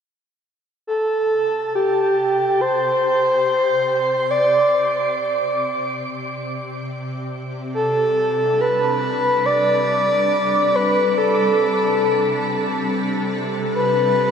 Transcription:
0, 0, Header, 1, 4, 480
1, 0, Start_track
1, 0, Tempo, 500000
1, 13738, End_track
2, 0, Start_track
2, 0, Title_t, "Soft synth lead"
2, 0, Program_c, 0, 80
2, 838, Note_on_c, 0, 69, 83
2, 1663, Note_off_c, 0, 69, 0
2, 1683, Note_on_c, 0, 67, 81
2, 2505, Note_on_c, 0, 72, 105
2, 2519, Note_off_c, 0, 67, 0
2, 4133, Note_on_c, 0, 74, 91
2, 4148, Note_off_c, 0, 72, 0
2, 4956, Note_off_c, 0, 74, 0
2, 7434, Note_on_c, 0, 69, 84
2, 8264, Note_on_c, 0, 71, 91
2, 8278, Note_off_c, 0, 69, 0
2, 9079, Note_on_c, 0, 74, 109
2, 9093, Note_off_c, 0, 71, 0
2, 10325, Note_on_c, 0, 71, 87
2, 10340, Note_off_c, 0, 74, 0
2, 10727, Note_off_c, 0, 71, 0
2, 10731, Note_on_c, 0, 69, 82
2, 12331, Note_off_c, 0, 69, 0
2, 13197, Note_on_c, 0, 71, 74
2, 13738, Note_off_c, 0, 71, 0
2, 13738, End_track
3, 0, Start_track
3, 0, Title_t, "Ambient pad"
3, 0, Program_c, 1, 92
3, 833, Note_on_c, 1, 48, 65
3, 1313, Note_on_c, 1, 67, 72
3, 1514, Note_on_c, 1, 60, 58
3, 2499, Note_on_c, 1, 74, 67
3, 7411, Note_off_c, 1, 60, 0
3, 7417, Note_on_c, 1, 55, 59
3, 7420, Note_off_c, 1, 48, 0
3, 7539, Note_on_c, 1, 62, 69
3, 8969, Note_on_c, 1, 69, 71
3, 9349, Note_off_c, 1, 67, 0
3, 9639, Note_off_c, 1, 74, 0
3, 13738, Note_off_c, 1, 55, 0
3, 13738, Note_off_c, 1, 62, 0
3, 13738, Note_off_c, 1, 69, 0
3, 13738, End_track
4, 0, Start_track
4, 0, Title_t, "Synth drone"
4, 0, Program_c, 2, 95
4, 837, Note_on_c, 2, 48, 65
4, 13738, Note_off_c, 2, 48, 0
4, 13738, End_track
0, 0, End_of_file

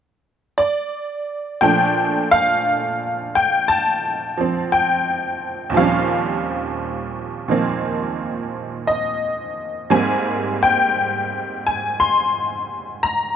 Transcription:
0, 0, Header, 1, 2, 480
1, 0, Start_track
1, 0, Key_signature, -2, "major"
1, 0, Tempo, 1036269
1, 746, Time_signature, 4, 2, 24, 8
1, 6185, End_track
2, 0, Start_track
2, 0, Title_t, "Honky-tonk piano"
2, 0, Program_c, 0, 3
2, 268, Note_on_c, 0, 74, 74
2, 728, Note_off_c, 0, 74, 0
2, 745, Note_on_c, 0, 79, 85
2, 747, Note_on_c, 0, 46, 49
2, 751, Note_on_c, 0, 53, 45
2, 752, Note_on_c, 0, 57, 42
2, 755, Note_on_c, 0, 62, 58
2, 825, Control_c, 0, 64, 127
2, 1057, Note_off_c, 0, 79, 0
2, 1072, Note_on_c, 0, 77, 101
2, 1554, Note_on_c, 0, 79, 86
2, 1568, Note_off_c, 0, 77, 0
2, 1706, Note_on_c, 0, 81, 90
2, 1710, Note_off_c, 0, 79, 0
2, 2020, Note_off_c, 0, 53, 0
2, 2027, Note_on_c, 0, 53, 45
2, 2042, Note_on_c, 0, 60, 47
2, 2187, Note_on_c, 0, 79, 81
2, 2201, Note_off_c, 0, 81, 0
2, 2638, Note_on_c, 0, 39, 51
2, 2642, Note_off_c, 0, 46, 0
2, 2649, Note_off_c, 0, 79, 0
2, 2649, Note_on_c, 0, 46, 50
2, 2653, Note_off_c, 0, 53, 0
2, 2660, Note_on_c, 0, 53, 51
2, 2669, Note_on_c, 0, 55, 48
2, 2670, Note_off_c, 0, 60, 0
2, 2671, Note_off_c, 0, 57, 0
2, 2672, Note_off_c, 0, 62, 0
2, 2673, Control_c, 0, 64, 0
2, 2673, Note_on_c, 0, 77, 69
2, 2677, Note_on_c, 0, 60, 48
2, 2690, Note_on_c, 0, 61, 60
2, 2759, Control_c, 0, 64, 127
2, 3459, Note_off_c, 0, 46, 0
2, 3462, Note_off_c, 0, 77, 0
2, 3465, Note_off_c, 0, 53, 0
2, 3466, Note_on_c, 0, 46, 44
2, 3471, Note_on_c, 0, 51, 37
2, 3472, Note_on_c, 0, 53, 36
2, 3475, Note_off_c, 0, 60, 0
2, 3479, Note_on_c, 0, 58, 42
2, 3482, Note_on_c, 0, 60, 50
2, 4111, Note_on_c, 0, 75, 71
2, 4574, Note_off_c, 0, 39, 0
2, 4580, Note_off_c, 0, 55, 0
2, 4583, Note_off_c, 0, 46, 0
2, 4583, Note_off_c, 0, 58, 0
2, 4585, Note_off_c, 0, 51, 0
2, 4585, Note_off_c, 0, 60, 0
2, 4586, Note_off_c, 0, 53, 0
2, 4586, Note_on_c, 0, 44, 58
2, 4587, Note_on_c, 0, 55, 54
2, 4590, Note_on_c, 0, 58, 51
2, 4592, Note_on_c, 0, 60, 61
2, 4592, Note_on_c, 0, 80, 82
2, 4595, Control_c, 0, 64, 0
2, 4600, Note_off_c, 0, 61, 0
2, 4604, Note_off_c, 0, 75, 0
2, 4686, Control_c, 0, 64, 127
2, 4901, Note_off_c, 0, 80, 0
2, 4922, Note_on_c, 0, 79, 96
2, 5382, Note_off_c, 0, 79, 0
2, 5403, Note_on_c, 0, 80, 77
2, 5541, Note_off_c, 0, 80, 0
2, 5558, Note_on_c, 0, 84, 98
2, 6015, Note_off_c, 0, 84, 0
2, 6035, Note_on_c, 0, 82, 83
2, 6185, Note_off_c, 0, 44, 0
2, 6185, Note_off_c, 0, 55, 0
2, 6185, Note_off_c, 0, 58, 0
2, 6185, Note_off_c, 0, 60, 0
2, 6185, Note_off_c, 0, 82, 0
2, 6185, End_track
0, 0, End_of_file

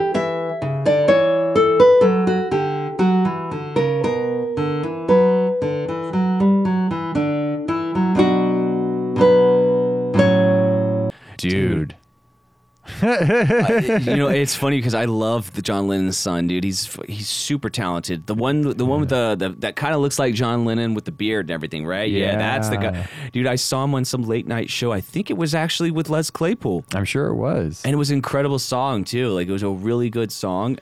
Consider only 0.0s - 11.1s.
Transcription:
0, 0, Header, 1, 2, 480
1, 0, Start_track
1, 0, Key_signature, 2, "minor"
1, 0, Tempo, 961538
1, 58, Time_signature, 4, 2, 24, 8
1, 1497, Tempo, 1041667
1, 3897, Tempo, 993377
1, 5295, End_track
2, 0, Start_track
2, 0, Title_t, "Nylon-string guitar"
2, 0, Program_c, 0, 24
2, 0, Note_on_c, 0, 67, 84
2, 61, Note_off_c, 0, 67, 0
2, 71, Note_on_c, 0, 52, 68
2, 74, Note_on_c, 0, 76, 92
2, 242, Note_off_c, 0, 52, 0
2, 308, Note_on_c, 0, 49, 64
2, 412, Note_off_c, 0, 76, 0
2, 417, Note_off_c, 0, 49, 0
2, 427, Note_on_c, 0, 50, 63
2, 430, Note_on_c, 0, 74, 88
2, 535, Note_off_c, 0, 50, 0
2, 538, Note_on_c, 0, 52, 64
2, 539, Note_off_c, 0, 74, 0
2, 541, Note_on_c, 0, 73, 78
2, 763, Note_off_c, 0, 73, 0
2, 776, Note_on_c, 0, 69, 83
2, 877, Note_off_c, 0, 52, 0
2, 891, Note_off_c, 0, 69, 0
2, 897, Note_on_c, 0, 71, 76
2, 1003, Note_on_c, 0, 69, 90
2, 1007, Note_on_c, 0, 54, 68
2, 1013, Note_off_c, 0, 71, 0
2, 1127, Note_off_c, 0, 69, 0
2, 1133, Note_on_c, 0, 66, 82
2, 1183, Note_off_c, 0, 54, 0
2, 1253, Note_off_c, 0, 66, 0
2, 1255, Note_on_c, 0, 50, 60
2, 1256, Note_on_c, 0, 67, 73
2, 1431, Note_off_c, 0, 50, 0
2, 1490, Note_off_c, 0, 67, 0
2, 1492, Note_on_c, 0, 54, 57
2, 1494, Note_on_c, 0, 66, 75
2, 1604, Note_off_c, 0, 54, 0
2, 1613, Note_on_c, 0, 52, 53
2, 1724, Note_off_c, 0, 52, 0
2, 1734, Note_on_c, 0, 50, 53
2, 1834, Note_off_c, 0, 66, 0
2, 1846, Note_off_c, 0, 50, 0
2, 1848, Note_on_c, 0, 70, 68
2, 1851, Note_on_c, 0, 49, 53
2, 1966, Note_off_c, 0, 49, 0
2, 1970, Note_off_c, 0, 70, 0
2, 1975, Note_on_c, 0, 47, 53
2, 1977, Note_on_c, 0, 70, 80
2, 2151, Note_off_c, 0, 47, 0
2, 2221, Note_on_c, 0, 50, 51
2, 2335, Note_off_c, 0, 50, 0
2, 2343, Note_on_c, 0, 52, 50
2, 2443, Note_off_c, 0, 70, 0
2, 2456, Note_off_c, 0, 52, 0
2, 2458, Note_on_c, 0, 54, 51
2, 2459, Note_on_c, 0, 71, 51
2, 2632, Note_off_c, 0, 54, 0
2, 2703, Note_on_c, 0, 50, 52
2, 2816, Note_off_c, 0, 50, 0
2, 2827, Note_on_c, 0, 52, 48
2, 2938, Note_off_c, 0, 52, 0
2, 2941, Note_on_c, 0, 54, 51
2, 3055, Note_off_c, 0, 54, 0
2, 3065, Note_on_c, 0, 55, 47
2, 3177, Note_off_c, 0, 55, 0
2, 3180, Note_on_c, 0, 54, 46
2, 3294, Note_off_c, 0, 54, 0
2, 3298, Note_on_c, 0, 52, 47
2, 3401, Note_off_c, 0, 71, 0
2, 3407, Note_off_c, 0, 52, 0
2, 3409, Note_on_c, 0, 50, 50
2, 3411, Note_on_c, 0, 62, 64
2, 3587, Note_off_c, 0, 50, 0
2, 3646, Note_off_c, 0, 62, 0
2, 3655, Note_on_c, 0, 52, 49
2, 3656, Note_on_c, 0, 64, 61
2, 3771, Note_off_c, 0, 52, 0
2, 3779, Note_on_c, 0, 54, 50
2, 3870, Note_on_c, 0, 47, 54
2, 3872, Note_off_c, 0, 54, 0
2, 3877, Note_on_c, 0, 54, 45
2, 3879, Note_off_c, 0, 64, 0
2, 3881, Note_on_c, 0, 62, 46
2, 3888, Note_on_c, 0, 66, 84
2, 4352, Note_off_c, 0, 47, 0
2, 4358, Note_on_c, 0, 47, 51
2, 4361, Note_off_c, 0, 54, 0
2, 4362, Note_off_c, 0, 66, 0
2, 4363, Note_off_c, 0, 62, 0
2, 4367, Note_on_c, 0, 54, 47
2, 4372, Note_on_c, 0, 62, 44
2, 4381, Note_on_c, 0, 71, 78
2, 4830, Note_on_c, 0, 45, 57
2, 4833, Note_off_c, 0, 54, 0
2, 4836, Note_off_c, 0, 47, 0
2, 4839, Note_on_c, 0, 54, 49
2, 4843, Note_off_c, 0, 71, 0
2, 4844, Note_off_c, 0, 62, 0
2, 4847, Note_on_c, 0, 61, 46
2, 4854, Note_on_c, 0, 73, 90
2, 5295, Note_off_c, 0, 45, 0
2, 5295, Note_off_c, 0, 54, 0
2, 5295, Note_off_c, 0, 61, 0
2, 5295, Note_off_c, 0, 73, 0
2, 5295, End_track
0, 0, End_of_file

